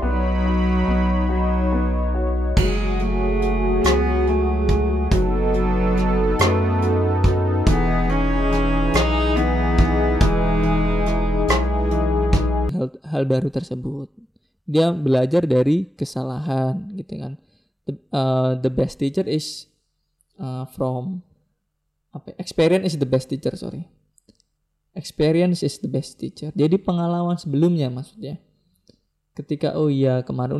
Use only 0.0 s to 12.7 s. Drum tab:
CC |------|x-----|------|------|
HH |------|-xxxxx|xxxxxx|xxxxxx|
SD |------|---r--|--rr--|--rr--|
BD |------|o----o|o----o|o----o|

CC |------|
HH |xxxxxx|
SD |--rr--|
BD |o----o|